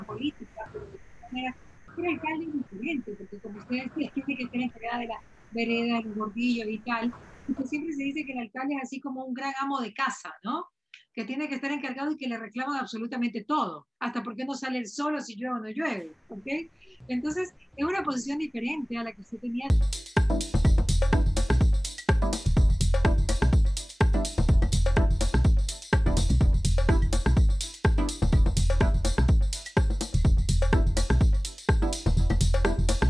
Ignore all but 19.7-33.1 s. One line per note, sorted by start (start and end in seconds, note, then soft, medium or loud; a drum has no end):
19.82 tambourine soft
19.93 open hi-hat medium
19.93 ride medium
19.93 tambourine medium
20.06 open hi-hat soft
20.06 tambourine soft
20.16 kick loud
20.16 cross-stick loud
20.16 tambourine medium
20.30 20.40 G3 medium
20.30 20.40 B3 medium
20.30 20.40 D4 medium
20.30 20.40 E4 loud
20.30 tambourine soft
20.30 low bongo medium
20.41 open hi-hat loud
20.41 ride medium
20.41 tambourine medium
20.54 20.62 D1 medium
20.54 tambourine soft
20.54 low bongo medium
20.65 20.74 E1 loud
20.65 kick loud
20.65 tambourine medium
20.65 claves medium
20.78 20.86 E1 medium
20.78 tambourine soft
20.78 low bongo medium
20.89 21.20 E1 loud
20.89 open hi-hat loud
20.89 ride medium
20.89 tambourine medium
21.02 tambourine soft
21.02 cowbell loud
21.13 21.20 G3 medium
21.13 21.20 B3 medium
21.13 21.20 D4 medium
21.13 21.20 E4 medium
21.13 kick loud
21.13 cross-stick loud
21.13 tambourine medium
21.26 21.43 E1 medium
21.26 tambourine soft
21.36 open hi-hat loud
21.36 ride medium
21.36 tambourine medium
21.36 cowbell medium
21.36 low bongo medium
21.50 21.58 B1 medium
21.50 cross-stick medium
21.50 tambourine soft
21.61 kick loud
21.61 tambourine medium
21.74 tambourine soft
21.84 open hi-hat medium
21.84 ride medium
21.84 tambourine loud
21.98 open hi-hat soft
21.98 tambourine soft
21.98 claves medium
22.09 kick loud
22.09 cross-stick loud
22.09 tambourine medium
22.09 cowbell medium
22.22 22.32 G3 medium
22.22 22.32 B3 medium
22.22 22.32 D4 medium
22.22 22.32 E4 loud
22.22 tambourine soft
22.22 low bongo medium
22.33 open hi-hat loud
22.33 ride medium
22.33 tambourine loud
22.33 low bongo medium
22.46 22.54 D1 medium
22.46 ride soft
22.46 tambourine soft
22.57 22.67 E1 loud
22.57 kick loud
22.57 tambourine medium
22.70 22.78 E1 medium
22.70 tambourine soft
22.81 23.12 E1 loud
22.81 open hi-hat loud
22.81 ride medium
22.81 tambourine loud
22.94 tambourine soft
22.94 cowbell loud
23.05 23.12 G3 medium
23.05 23.12 B3 medium
23.05 23.12 D4 medium
23.05 23.12 E4 loud
23.05 kick loud
23.05 cross-stick medium
23.05 tambourine medium
23.18 23.35 E1 medium
23.18 tambourine soft
23.29 open hi-hat loud
23.29 ride medium
23.29 tambourine medium
23.29 cowbell medium
23.29 low bongo medium
23.29 claves medium
23.42 23.50 B1 medium
23.42 cross-stick medium
23.42 tambourine soft
23.53 kick loud
23.53 tambourine medium
23.66 tambourine soft
23.77 open hi-hat loud
23.77 ride medium
23.77 tambourine loud
23.89 open hi-hat soft
23.89 tambourine soft
24.00 kick loud
24.00 cross-stick loud
24.00 tambourine medium
24.13 24.24 G3 medium
24.13 24.24 B3 medium
24.13 24.24 D4 medium
24.13 24.24 E4 medium
24.13 tambourine soft
24.13 low bongo medium
24.25 open hi-hat loud
24.25 ride medium
24.25 tambourine loud
24.38 24.46 D1 medium
24.38 tambourine soft
24.38 low bongo medium
24.48 24.59 E1 loud
24.48 kick loud
24.48 tambourine medium
24.62 24.70 E1 medium
24.62 tambourine soft
24.62 low bongo medium
24.62 claves medium
24.72 25.04 E1 loud
24.72 open hi-hat loud
24.72 ride medium
24.72 tambourine loud
24.86 tambourine soft
24.86 cowbell medium
24.96 25.04 G3 medium
24.96 25.04 B3 medium
24.96 25.04 D4 medium
24.96 25.04 E4 loud
24.96 kick loud
24.96 cross-stick medium
24.96 tambourine medium
25.10 25.27 E1 medium
25.10 tambourine soft
25.21 open hi-hat loud
25.21 ride medium
25.21 tambourine medium
25.21 cowbell medium
25.21 low bongo medium
25.34 25.42 B1 medium
25.34 cross-stick medium
25.34 tambourine soft
25.44 kick loud
25.44 tambourine medium
25.58 tambourine soft
25.68 open hi-hat medium
25.68 ride medium
25.68 tambourine loud
25.82 open hi-hat soft
25.82 tambourine soft
25.93 kick loud
25.93 cross-stick medium
25.93 tambourine medium
25.93 cowbell medium
25.93 claves medium
26.06 26.14 D1 loud
26.06 26.16 G3 medium
26.06 26.16 B3 medium
26.06 26.16 D4 medium
26.06 26.16 E4 loud
26.06 tambourine soft
26.06 low bongo medium
26.17 26.27 E1 loud
26.17 open hi-hat loud
26.17 ride medium
26.17 tambourine loud
26.17 low bongo medium
26.30 26.38 B1 loud
26.30 ride soft
26.30 tambourine soft
26.41 26.51 E1 loud
26.41 kick loud
26.41 tambourine soft
26.54 26.62 E1 medium
26.54 tambourine soft
26.65 26.96 E1 loud
26.65 open hi-hat loud
26.65 ride medium
26.65 tambourine medium
26.78 tambourine soft
26.78 cowbell medium
26.89 26.96 G3 medium
26.89 26.96 B3 medium
26.89 26.96 D4 medium
26.89 26.96 E4 loud
26.89 kick loud
26.89 cross-stick medium
26.89 tambourine soft
27.02 27.19 E1 medium
27.02 tambourine soft
27.02 claves medium
27.13 open hi-hat medium
27.13 ride medium
27.13 tambourine medium
27.13 cowbell medium
27.13 low bongo medium
27.26 27.34 B1 medium
27.26 cross-stick medium
27.26 tambourine soft
27.37 kick loud
27.37 tambourine medium
27.50 tambourine soft
27.61 open hi-hat medium
27.61 ride medium
27.61 tambourine loud
27.74 open hi-hat soft
27.74 tambourine soft
27.84 kick loud
27.84 cross-stick medium
27.84 tambourine soft
27.98 28.08 G3 medium
27.98 28.08 B3 medium
27.98 28.08 D4 medium
27.98 28.08 E4 loud
27.98 tambourine soft
27.98 low bongo medium
28.09 open hi-hat medium
28.09 ride medium
28.09 tambourine loud
28.22 28.30 D1 medium
28.22 tambourine soft
28.22 low bongo medium
28.32 28.43 E1 loud
28.32 kick loud
28.32 tambourine medium
28.32 claves medium
28.46 28.54 E1 medium
28.46 tambourine soft
28.46 low bongo medium
28.57 28.88 E1 loud
28.57 open hi-hat medium
28.57 ride medium
28.57 tambourine medium
28.70 tambourine soft
28.70 cowbell medium
28.80 28.88 G3 medium
28.80 28.88 B3 medium
28.80 28.88 D4 medium
28.80 28.88 E4 loud
28.80 kick loud
28.80 cross-stick medium
28.80 tambourine medium
28.94 29.11 E1 medium
28.94 tambourine soft
29.05 open hi-hat medium
29.05 ride medium
29.05 tambourine loud
29.05 cowbell medium
29.05 low bongo medium
29.18 29.26 B1 medium
29.18 cross-stick medium
29.18 tambourine soft
29.28 kick loud
29.28 tambourine medium
29.42 tambourine soft
29.53 open hi-hat medium
29.53 ride medium
29.53 tambourine medium
29.66 open hi-hat soft
29.66 tambourine soft
29.66 claves medium
29.77 kick loud
29.77 cross-stick medium
29.77 tambourine soft
29.77 cowbell medium
29.90 tambourine soft
29.90 low bongo medium
30.01 open hi-hat medium
30.01 ride medium
30.01 tambourine medium
30.01 low bongo medium
30.14 30.22 D1 medium
30.14 ride soft
30.14 tambourine soft
30.25 30.35 E1 loud
30.25 kick loud
30.25 tambourine soft
30.38 30.46 E1 medium
30.38 tambourine soft
30.49 30.80 E1 loud
30.49 open hi-hat medium
30.49 ride medium
30.49 tambourine medium
30.62 tambourine soft
30.62 cowbell medium
30.73 30.80 G3 medium
30.73 30.80 B3 medium
30.73 30.80 D4 medium
30.73 30.80 E4 loud
30.73 kick loud
30.73 cross-stick medium
30.73 tambourine medium
30.86 31.03 E1 medium
30.86 tambourine soft
30.97 open hi-hat medium
30.97 ride medium
30.97 tambourine medium
30.97 cowbell medium
30.97 low bongo medium
30.97 claves medium
31.10 31.18 B1 loud
31.10 cross-stick medium
31.10 tambourine soft
31.21 kick loud
31.21 tambourine soft
31.34 tambourine soft
31.45 open hi-hat medium
31.45 ride medium
31.45 tambourine loud
31.58 open hi-hat soft
31.58 tambourine soft
31.69 kick loud
31.69 cross-stick medium
31.69 tambourine soft
31.82 31.92 G3 medium
31.82 31.92 B3 medium
31.82 31.92 D4 medium
31.82 31.92 E4 loud
31.82 tambourine soft
31.82 low bongo soft
31.93 open hi-hat medium
31.93 ride medium
31.93 tambourine medium
32.06 32.14 D1 medium
32.06 tambourine soft
32.06 low bongo medium
32.17 32.27 E1 loud
32.17 tambourine soft
32.30 32.38 E1 medium
32.30 tambourine soft
32.30 low bongo medium
32.30 claves medium
32.41 32.72 E1 loud
32.41 open hi-hat medium
32.41 ride medium
32.41 tambourine medium
32.54 tambourine soft
32.54 cowbell loud
32.65 32.72 G3 medium
32.65 32.72 B3 medium
32.65 32.72 D4 medium
32.65 32.72 E4 medium
32.65 cross-stick medium
32.65 tambourine medium
32.78 32.95 E1 medium
32.78 tambourine soft
32.89 open hi-hat medium
32.89 ride medium
32.89 tambourine medium
32.89 cowbell medium
32.89 low bongo medium
33.02 33.10 B1 medium
33.02 cross-stick medium
33.02 tambourine soft